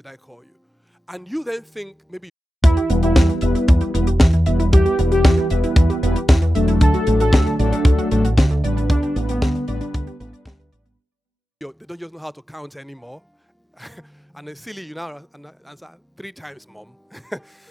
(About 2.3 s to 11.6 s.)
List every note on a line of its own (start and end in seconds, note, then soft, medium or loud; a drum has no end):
2.64 2.75 E2 medium
2.64 2.76 E3 medium
2.64 2.90 E4 medium
2.64 kick loud
2.64 closed hi-hat medium
2.77 2.85 G4 medium
2.77 closed hi-hat soft
2.90 3.13 E1 loud
2.90 3.39 G3 medium
2.90 2.98 B3 medium
2.90 3.39 B3 medium
2.90 3.39 E4 medium
2.90 3.39 B4 medium
2.90 closed hi-hat medium
3.03 3.38 E4 medium
3.03 3.11 G4 medium
3.03 closed hi-hat medium
3.16 3.28 E2 medium
3.16 3.24 E3 loud
3.16 kick loud
3.16 snare loud
3.16 closed hi-hat medium
3.29 3.34 E3 medium
3.29 closed hi-hat soft
3.41 3.54 E1 medium
3.41 3.91 G3 medium
3.41 3.91 B3 medium
3.41 3.91 E4 medium
3.41 3.91 B4 loud
3.41 3.47 E5 medium
3.41 closed hi-hat medium
3.55 3.63 E4 medium
3.55 closed hi-hat medium
3.68 3.80 E2 loud
3.68 3.80 E3 medium
3.68 kick loud
3.68 closed hi-hat medium
3.81 3.89 G4 medium
3.81 closed hi-hat soft
3.94 4.17 E1 medium
3.94 4.08 G3 medium
3.94 4.08 B3 medium
3.94 4.02 B3 medium
3.94 4.08 E4 medium
3.94 4.08 B4 loud
3.94 closed hi-hat medium
4.07 4.15 G4 medium
4.07 closed hi-hat medium
4.20 4.44 E2 medium
4.20 4.28 E3 loud
4.20 kick loud
4.20 snare loud
4.20 closed hi-hat medium
4.33 4.38 E3 medium
4.33 closed hi-hat soft
4.46 4.70 E1 medium
4.46 4.95 G3 medium
4.46 4.95 B3 medium
4.46 4.95 E4 medium
4.46 4.95 B4 medium
4.46 4.51 E5 medium
4.46 closed hi-hat loud
4.60 4.67 E4 medium
4.60 closed hi-hat medium
4.72 4.84 E2 medium
4.72 4.84 E3 medium
4.72 4.99 G4 loud
4.72 kick loud
4.72 closed hi-hat medium
4.86 4.93 G4 medium
4.86 closed hi-hat soft
4.99 5.22 E1 loud
4.99 5.48 G3 medium
4.99 5.48 B3 medium
4.99 5.06 B3 medium
4.99 5.48 E4 medium
4.99 5.48 B4 medium
4.99 closed hi-hat medium
5.12 5.19 G4 medium
5.12 5.47 G4 medium
5.12 closed hi-hat medium
5.25 5.36 E2 medium
5.25 5.32 E3 loud
5.25 kick loud
5.25 snare loud
5.25 closed hi-hat medium
5.37 5.42 E3 medium
5.37 closed hi-hat soft
5.50 5.62 E1 medium
5.50 6.00 G3 medium
5.50 6.00 B3 medium
5.50 6.00 E4 medium
5.50 6.00 B4 loud
5.50 5.55 E5 medium
5.50 closed hi-hat medium
5.64 5.72 E4 medium
5.64 closed hi-hat medium
5.76 5.88 E2 medium
5.76 5.89 E3 medium
5.76 kick loud
5.76 closed hi-hat medium
5.90 5.98 G4 medium
5.90 closed hi-hat soft
6.03 6.15 E1 loud
6.03 6.17 G3 medium
6.03 6.11 B3 medium
6.03 6.17 B3 medium
6.03 6.17 E4 medium
6.03 6.17 B4 loud
6.03 closed hi-hat loud
6.16 6.24 G4 medium
6.16 closed hi-hat medium
6.28 6.52 E2 loud
6.28 6.37 E3 loud
6.28 kick loud
6.28 snare loud
6.28 closed hi-hat medium
6.42 6.47 E3 medium
6.42 closed hi-hat soft
6.55 6.78 E1 medium
6.55 7.04 F#3 medium
6.55 7.04 A3 medium
6.55 7.04 D4 medium
6.55 7.04 A4 medium
6.55 6.60 E5 medium
6.55 closed hi-hat loud
6.68 6.76 E4 medium
6.68 closed hi-hat medium
6.81 6.93 D2 loud
6.81 6.93 D3 medium
6.81 7.08 A4 loud
6.81 kick loud
6.81 closed hi-hat medium
6.94 7.02 F#4 medium
6.94 closed hi-hat soft
7.07 7.31 A1 loud
7.07 7.56 F#3 medium
7.07 7.15 A3 medium
7.07 7.56 A3 medium
7.07 7.56 D4 medium
7.07 7.56 A4 medium
7.07 closed hi-hat loud
7.20 7.28 F#4 medium
7.20 7.55 A4 medium
7.20 closed hi-hat medium
7.33 7.45 D2 medium
7.33 7.41 D3 loud
7.33 kick loud
7.33 snare loud
7.33 closed hi-hat medium
7.46 7.51 D3 medium
7.46 closed hi-hat soft
7.59 7.71 A1 medium
7.59 8.09 F#3 medium
7.59 8.09 A3 medium
7.59 8.09 D4 medium
7.59 8.09 A4 loud
7.59 7.64 D5 medium
7.59 closed hi-hat medium
7.72 7.80 D4 medium
7.72 closed hi-hat medium
7.85 7.97 D2 loud
7.85 7.97 D3 medium
7.85 kick loud
7.85 closed hi-hat medium
7.99 8.06 F#4 medium
7.99 closed hi-hat soft
8.11 8.35 A1 medium
8.11 8.26 F#3 medium
8.11 8.19 A3 medium
8.11 8.26 A3 medium
8.11 8.26 D4 medium
8.11 8.26 A4 loud
8.11 closed hi-hat medium
8.25 8.33 F#4 medium
8.25 closed hi-hat medium
8.38 8.61 D2 medium
8.38 8.46 D3 loud
8.38 kick loud
8.38 snare loud
8.38 closed hi-hat medium
8.51 8.55 D3 medium
8.51 closed hi-hat soft
8.64 8.87 A1 medium
8.64 9.13 G3 medium
8.64 9.13 B3 medium
8.64 9.13 D4 medium
8.64 9.13 B4 medium
8.64 8.69 D5 medium
8.64 closed hi-hat medium
8.77 8.85 D4 medium
8.77 closed hi-hat medium
8.90 9.01 D2 loud
8.90 9.02 D3 medium
8.90 9.16 D4 loud
8.90 kick loud
8.90 closed hi-hat medium
9.03 9.11 G4 medium
9.03 closed hi-hat soft
9.16 9.39 A1 loud
9.16 9.65 G3 medium
9.16 9.24 B3 medium
9.16 9.65 B3 medium
9.16 9.65 D4 medium
9.16 9.65 B4 medium
9.16 closed hi-hat medium
9.29 9.64 B3 loud
9.29 9.37 G4 medium
9.29 closed hi-hat medium
9.42 9.54 D2 medium
9.42 9.50 D3 loud
9.42 kick loud
9.42 snare loud
9.42 closed hi-hat medium
9.55 9.60 D3 medium
9.55 closed hi-hat soft
9.68 9.80 A1 medium
9.68 10.17 G3 medium
9.68 10.17 B3 medium
9.68 10.17 D4 medium
9.68 10.17 B4 loud
9.68 9.73 D5 medium
9.68 closed hi-hat medium
9.81 9.89 D4 medium
9.81 closed hi-hat medium
9.94 10.06 D2 medium
9.94 10.06 D3 medium
9.94 kick loud
9.94 closed hi-hat medium
10.07 10.15 G4 medium
10.07 closed hi-hat soft
10.20 10.32 A1 loud
10.20 10.69 G3 medium
10.20 10.69 B3 medium
10.20 10.69 D4 medium
10.20 10.25 B4 medium
10.20 10.69 B4 loud
10.20 closed hi-hat medium
10.33 10.38 D5 medium
10.33 closed hi-hat medium
10.45 10.69 D2 loud
10.45 10.58 G3 medium
10.45 kick loud
10.45 snare loud
10.45 closed hi-hat medium
10.60 10.64 B4 medium
10.60 closed hi-hat soft
10.72 10.96 A1 medium
10.72 10.97 G3 medium
10.72 10.97 B3 medium
10.72 10.97 D4 medium
10.72 10.97 B4 medium
10.72 10.84 D5 medium
10.72 closed hi-hat medium
10.86 10.93 B3 medium
10.86 closed hi-hat medium